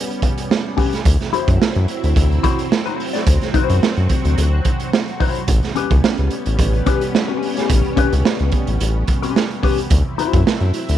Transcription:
Already playing: G3 B3 C#4
0.10 closed hi-hat
0.22 kick, closed hi-hat
0.38 closed hi-hat
0.51 snare
0.77 C#4 G4 B4, kick, open hi-hat
0.93 snare, closed hi-hat
1.05 D2 F#3 C4 E4, kick, closed hi-hat
1.20 snare, closed hi-hat
1.33 E4 F#4 C5, closed hi-hat
1.48 F#2, kick, closed hi-hat
1.62 snare
1.75 F#2, closed hi-hat
1.88 closed hi-hat
2.04 D2, closed hi-hat
2.16 D2, kick, closed hi-hat
2.32 closed hi-hat
2.43 E4 F#4 C5, kick, closed hi-hat
2.59 closed hi-hat
2.72 snare
2.86 E4 F#4 C5, closed hi-hat
3.00 open hi-hat
3.13 E4 F#4 D5, snare, closed hi-hat
3.27 D2 F#4, kick, closed hi-hat
3.41 snare, closed hi-hat
3.54 E4 F#4 C5, kick, closed hi-hat
3.69 F#2, closed hi-hat
3.83 snare
3.97 F#2, closed hi-hat
4.09 kick, closed hi-hat
4.25 D2, closed hi-hat
4.38 D2, closed hi-hat
4.65 kick, closed hi-hat
4.80 closed hi-hat
4.93 snare
5.08 closed hi-hat
5.20 E4 F#4 C5, kick, open hi-hat
5.35 closed hi-hat
5.47 A1 G3 B3 C#4, kick, closed hi-hat
5.63 snare, closed hi-hat
5.75 C#4 G4 B4, closed hi-hat
5.91 C#2, kick, closed hi-hat
6.04 snare
6.17 C#2, closed hi-hat
6.30 closed hi-hat
6.46 A1, closed hi-hat
6.59 A1, kick, closed hi-hat
6.74 closed hi-hat
6.86 C#4 G4 B4, kick, closed hi-hat
7.01 closed hi-hat
7.15 snare
7.28 C#4 G4 B4
7.43 open hi-hat
7.56 C#4 G4 C#5, snare, closed hi-hat
7.70 A1, kick, closed hi-hat
7.84 closed hi-hat
7.96 C#4 G4 B4, kick, closed hi-hat
8.12 C#2, closed hi-hat
8.25 snare
8.39 C#2, closed hi-hat
8.52 kick, closed hi-hat
8.67 A1, closed hi-hat
8.80 A1, closed hi-hat
9.07 kick, closed hi-hat
9.22 C#4 G4 B4, closed hi-hat
9.36 snare
9.51 closed hi-hat
9.63 C#4 G4 B4, kick, open hi-hat
9.78 closed hi-hat
9.90 D2 F#3 C4 E4, kick, closed hi-hat
10.18 E4 F#4 C5, closed hi-hat
10.33 F#2, kick, closed hi-hat
10.47 snare
10.60 F#2, closed hi-hat
10.74 closed hi-hat
10.89 D2, closed hi-hat

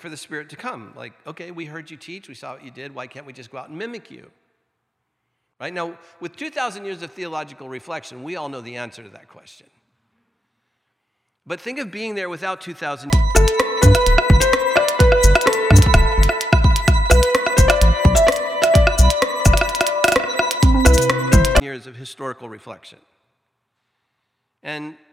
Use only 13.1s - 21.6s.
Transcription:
Already playing: B5
13.13 kick, closed hi-hat
13.35 G1 A4, cross-stick, cabasa
13.48 closed hi-hat
13.60 cross-stick, closed hi-hat
13.82 G2 B4, kick, cabasa
13.95 cross-stick, closed hi-hat
14.06 D1, closed hi-hat
14.18 cross-stick
14.30 G1, kick
14.40 C5, closed hi-hat, cabasa
14.53 cross-stick, closed hi-hat
14.76 D5, cross-stick
14.88 closed hi-hat
14.99 B4, kick, closed hi-hat
15.12 cross-stick
15.24 G1, cabasa
15.35 cross-stick, closed hi-hat
15.41 closed hi-hat
15.46 A4, cross-stick, closed hi-hat
15.53 closed hi-hat
15.70 G2, kick, cross-stick
15.76 kick, cabasa
15.82 kick, closed hi-hat
15.94 D1, kick, cross-stick, closed hi-hat
16.18 G1
16.23 closed hi-hat
16.29 cross-stick
16.41 closed hi-hat
16.53 kick, cross-stick
16.64 kick
16.76 closed hi-hat
16.88 kick, cross-stick, closed hi-hat
17.10 B1 B4, cross-stick, cabasa
17.23 closed hi-hat
17.35 cross-stick, closed hi-hat
17.46 cross-stick
17.57 F#1 C5, kick, cabasa
17.68 D5, cross-stick, closed hi-hat
17.81 A1, closed hi-hat
18.05 B1, kick
18.15 E5, cabasa
18.27 D5, cross-stick, closed hi-hat
18.32 closed hi-hat
18.36 closed hi-hat
18.62 E5, cross-stick, closed hi-hat
18.74 D5, kick, closed hi-hat
18.87 cross-stick
18.99 B1, cabasa
19.10 closed hi-hat
19.22 cross-stick, closed hi-hat
19.46 F#1, kick, cross-stick, cabasa
19.53 cross-stick, closed hi-hat
19.61 cross-stick
19.69 closed hi-hat
19.75 closed hi-hat
19.81 cross-stick, closed hi-hat
19.87 closed hi-hat
20.04 cross-stick, closed hi-hat
20.08 cross-stick, closed hi-hat
20.12 cross-stick, closed hi-hat
20.16 cross-stick, closed hi-hat
20.20 cross-stick
20.24 cross-stick
20.39 cross-stick
20.51 closed hi-hat
20.63 C4 B5, kick, closed hi-hat
20.74 C4
20.85 C2 E4 B4, cross-stick, cabasa
20.94 C3, closed hi-hat, cabasa
21.02 cabasa
21.10 cross-stick, closed hi-hat
21.32 G1 E4 C5, kick, mid tom, cabasa
21.45 closed hi-hat
21.55 G1 C4 D5, cross-stick, closed hi-hat

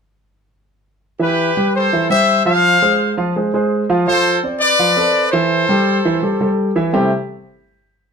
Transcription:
1.19 E3 E4 G4 B4 E5
1.57 G3 G4 B4
1.76 A4 C5
1.93 E3 E4 E5
2.10 G3 G4 C5 E5
2.45 F3 F4 C5 F5
2.82 G#3 G#4 C5
3.17 F3 F4 F5
3.36 G#3 G#4 C5
3.54 G#3 G#4 C5
3.90 F3 F4 F5
4.07 F3 F4 A4 C5 F5
4.43 C4 C5 D5
4.60 B4 D5
4.79 F3 F4 F5
4.97 C4 A4 D5
5.32 E3 E4 A4 C5 E5
5.69 G3 G4 A4
6.05 E3 E4 E5
6.22 G3 G4 A4
6.41 G3 G4 A4
6.76 E3 E4 E5
6.93 C3 G3 A3 C4 E4 G4

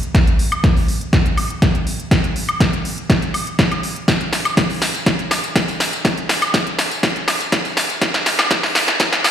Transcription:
0.03 closed hi-hat
0.15 kick, snare, closed hi-hat
0.27 closed hi-hat
0.39 open hi-hat
0.52 closed hi-hat, high woodblock
0.64 kick, snare, closed hi-hat
0.77 open hi-hat
0.88 open hi-hat
1.01 closed hi-hat
1.13 kick, snare, closed hi-hat
1.26 closed hi-hat
1.37 open hi-hat, high woodblock
1.50 closed hi-hat
1.62 kick, snare, closed hi-hat
1.75 closed hi-hat
1.87 open hi-hat
1.99 closed hi-hat
2.11 kick, snare, closed hi-hat
2.24 closed hi-hat
2.36 open hi-hat
2.49 closed hi-hat, high woodblock
2.60 kick, snare, closed hi-hat
2.73 closed hi-hat
2.85 open hi-hat
2.98 closed hi-hat
3.10 kick, snare, closed hi-hat
3.22 closed hi-hat
3.34 open hi-hat, high woodblock
3.47 closed hi-hat
3.59 kick, snare, closed hi-hat
3.72 closed hi-hat, high woodblock
3.83 open hi-hat
3.96 closed hi-hat
4.08 kick, snare, closed hi-hat, tambourine
4.21 closed hi-hat
4.33 snare, open hi-hat, tambourine
4.45 closed hi-hat, tambourine, high woodblock
4.57 kick, snare, closed hi-hat, tambourine
4.70 open hi-hat
4.82 snare, open hi-hat, tambourine
4.94 closed hi-hat, tambourine
5.06 kick, snare, closed hi-hat, tambourine
5.19 closed hi-hat
5.31 snare, open hi-hat, tambourine, high woodblock
5.44 closed hi-hat, tambourine
5.56 kick, snare, closed hi-hat, tambourine
5.68 closed hi-hat, tambourine
5.80 snare, open hi-hat, tambourine
5.93 closed hi-hat, tambourine
6.05 kick, snare, closed hi-hat, tambourine
6.18 closed hi-hat
6.29 snare, open hi-hat, tambourine
6.42 closed hi-hat, tambourine, high woodblock
6.54 kick, snare, closed hi-hat, tambourine
6.67 closed hi-hat
6.79 snare, open hi-hat, tambourine
6.91 closed hi-hat, tambourine
7.03 kick, snare, closed hi-hat, tambourine
7.16 closed hi-hat
7.28 snare, open hi-hat, tambourine, high woodblock
7.41 closed hi-hat, tambourine
7.52 kick, snare, closed hi-hat, tambourine
7.65 closed hi-hat, tambourine
7.77 snare, open hi-hat, tambourine
7.90 closed hi-hat, tambourine
8.02 kick, snare, closed hi-hat, tambourine
8.14 snare, closed hi-hat
8.26 snare, open hi-hat, tambourine
8.39 snare, closed hi-hat, tambourine, high woodblock
8.51 kick, snare, closed hi-hat, tambourine
8.63 snare, open hi-hat
8.75 snare, open hi-hat, tambourine
8.88 snare, closed hi-hat, tambourine
9.00 kick, snare, closed hi-hat, tambourine
9.13 snare, closed hi-hat
9.24 snare, open hi-hat, tambourine, high woodblock

